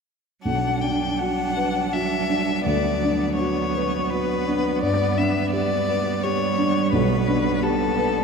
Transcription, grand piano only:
0.45 B1
0.82 D4
1.20 F#4
1.56 B4
1.94 F#4
2.29 D4
2.66 D2
3.04 D4
3.39 F#4
3.76 B4
4.11 F#4
4.47 D4
4.82 G2
5.17 D4
5.53 G4
5.89 B4
6.24 G4
6.58 D4
6.93 B1
7.28 D4
7.63 G4
7.97 B4

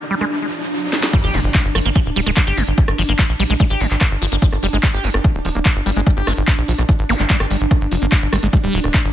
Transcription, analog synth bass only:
1.24 G1
1.34 F1
1.44 G1
1.65 G1
1.75 G1
1.85 G1
2.06 D1
2.16 D1
2.26 D1
2.47 G1
2.57 G1
2.68 G1
2.88 G1
2.98 G1
3.09 G1
3.29 A#1
3.39 A#1
3.50 A#1
3.70 G#1
3.81 G#1
3.91 G#1
4.11 G1
4.22 G1
4.32 G1
4.52 G1
4.63 F1
4.73 G1
4.94 G1
5.04 G1
5.14 G1
5.35 D1
5.45 D1
5.55 D1
5.76 G1
5.86 G1
5.96 G1
6.17 G1
6.27 G1
6.37 G1
6.58 A#1
6.68 A#1
6.78 A#1
6.99 G#1
7.09 G1
7.20 G1
7.40 G1
7.50 G1
7.61 G1
7.81 G1
7.92 F1
8.02 G1
8.22 G1
8.33 G1
8.43 G1
8.63 D1
8.74 D1
8.84 D1
9.05 G1

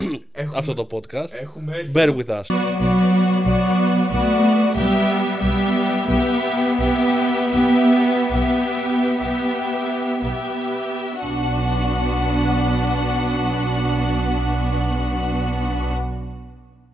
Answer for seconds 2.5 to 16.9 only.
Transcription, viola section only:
Already playing: B3
2.81 B3
3.46 B3
4.11 B3
4.77 B3
5.44 B3
6.10 B3
6.79 B3
7.53 B3
8.33 B3
9.22 B3
10.24 B3
11.24 D4

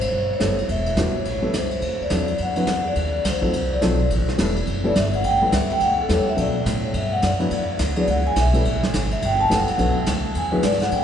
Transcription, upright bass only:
Already playing: G#1
0.12 G1
0.40 F#1
0.69 E1
0.97 E2
1.14 muted upright bass stroke
1.26 A1
1.54 C#2
1.82 D2
2.01 muted upright bass stroke
2.11 E2
2.39 F#2
2.67 E2
2.96 D#2
3.25 D2
3.53 C2
3.82 B1
4.11 A1
4.28 muted upright bass stroke
4.38 E1
4.68 F#1
4.96 G1
5.24 A1
5.52 C#2
5.69 muted upright bass stroke
5.81 D2
6.09 E2
6.26 muted upright bass stroke
6.38 B2
6.66 A2
6.94 G2
7.23 F#2
7.51 E2
7.79 D2
8.08 C#2
8.36 B1
8.65 A1
8.93 G#1
9.22 G1
9.51 A1
9.60 G1
9.70 E1
9.79 B1
9.96 muted upright bass stroke
10.07 D2
10.35 E2
10.63 G#2
10.92 A2

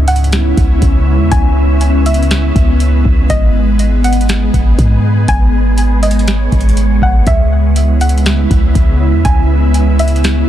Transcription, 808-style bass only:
Already playing: C#2
0.57 C#2
0.82 C#2
1.19 E2
1.32 C#2
2.56 C#2
3.05 C#2
3.30 G#1
4.54 G#1
4.79 G#2
5.28 G#1
6.52 G#1
7.02 G#1
7.27 C#2
8.51 C#2
8.75 C#2
9.13 E2
9.25 C#2

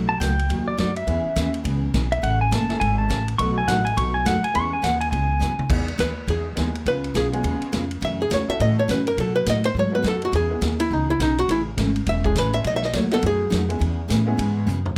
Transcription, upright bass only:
Already playing: B1
0.21 C#2
0.50 D#2
0.79 F#2
1.07 E2
1.26 muted upright bass stroke
1.36 D#2
1.65 C#2
1.94 B1
2.23 A1
2.52 F#1
2.81 G#1
3.10 A1
3.39 B1
3.68 A1
3.97 B1
4.26 F#2
4.55 E2
4.84 D#2
5.12 C#2
5.41 F#2
5.58 muted upright bass stroke
5.69 E2
5.99 D#2
6.28 E2
6.57 D#2
6.86 C#2
7.15 B1
7.44 D#2
7.61 muted upright bass stroke
7.73 F2
8.02 F#2
8.31 E2
8.48 muted upright bass stroke
8.60 A2
8.89 F#2
9.17 B2
9.47 A2
9.75 G#2
10.04 F#2
10.33 E2
10.61 D#2
10.91 C#2
11.20 B1
11.48 A1
11.77 G#1
12.07 E1
12.36 A1
12.64 B1
12.94 D#2
13.23 F#2
13.52 F2
13.81 E2
14.10 A2
14.38 G#2
14.66 F#2

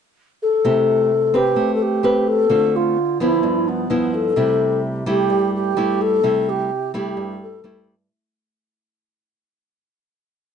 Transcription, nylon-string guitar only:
0.65 C3 A3 E4 G4
1.34 C4 G4 B4
1.56 A3
2.03 C4 G4 B4
2.50 D3 A3 C4 F4
3.20 F3 B3 E4
3.43 G2
3.90 F3 B3 E4
4.36 C3 G3 A3 E4
5.06 G3 A3 E4
5.30 G2
5.77 G3 A3 E4
6.23 C3 G3 A3 E4
6.94 G3 A3 E4
7.17 G2
7.64 G3 A3 E4

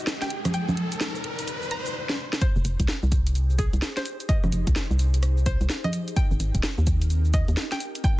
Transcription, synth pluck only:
0.22 G5
0.54 G5
1.71 A#5
2.42 C5
3.58 G#4
3.97 C5
4.29 D#5
5.46 C5
5.84 D#5
6.16 G5
7.34 D#5
7.72 G5
8.04 G5

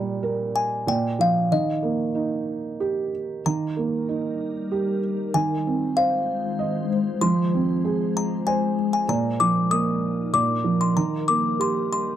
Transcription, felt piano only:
Already playing: A#2 G3
0.23 A#4
0.87 A#2
1.19 F3
1.52 D#3
1.83 A#3
2.15 D#4
2.80 G4
3.46 D#3
3.77 A#3
4.09 D#4
4.72 G4
5.34 D#3
5.67 C4
5.97 C5
6.59 D#5
7.21 F3
7.54 C4
7.84 G#4
8.47 C5
9.08 A#2
9.40 F3
9.71 A#3
10.33 A#2
10.64 F3
10.97 D#3
11.28 A#3
11.59 G4

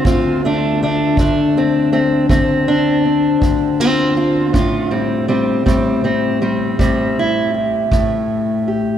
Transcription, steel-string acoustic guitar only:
0.04 D2 C4 F4
0.45 A3 D4
0.82 A3 D4
1.18 D2 A3 D4
1.57 A3 C4
1.92 A3 C4
2.30 D2 A3 C4
2.68 D4
3.05 C4
3.41 D2
3.80 C4 F4
4.17 C4 F4
4.53 A2 C#4 F4
4.91 G3 C4
5.28 G3 C4
5.66 A2 G3 C4
6.04 G3 C4
6.42 G3 C4
6.79 A2 G3 C4
7.19 E4
7.54 G4
7.91 A2 A3
8.68 G4

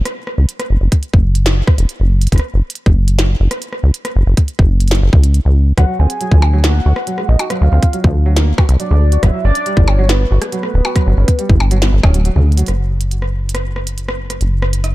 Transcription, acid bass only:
0.38 C#2
0.70 F#1
0.81 F#1
1.14 F#1
1.78 E1
2.00 F#1
2.32 F#1
2.54 F#1
2.86 F#1
3.40 F#1
3.83 C#2
4.16 F#1
4.27 F#1
4.59 F#1
5.02 F#1
5.13 C#2
5.45 C#2
5.78 D2
5.99 D2
6.32 D2
6.86 D2
7.29 A#1
7.61 D2
7.72 D2
8.04 D2
8.69 C2
8.91 D2
9.23 G1
9.45 G1
9.77 G1
10.31 G1
10.74 D1
11.06 G1
11.17 G1
11.50 G1
11.93 G1
12.03 D1
12.36 D2
12.68 F#1
14.41 F#1

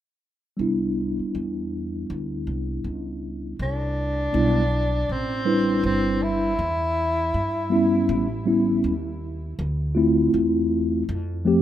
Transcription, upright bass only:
0.59 C2
1.19 muted upright bass stroke
1.35 E2
2.10 D2
2.47 C2
2.84 C#2
3.59 C2
4.34 B1
5.09 A1
5.83 G1
6.59 E2
7.34 G2
8.09 A1
8.84 D#2
9.59 D2
10.34 E2
11.09 F2

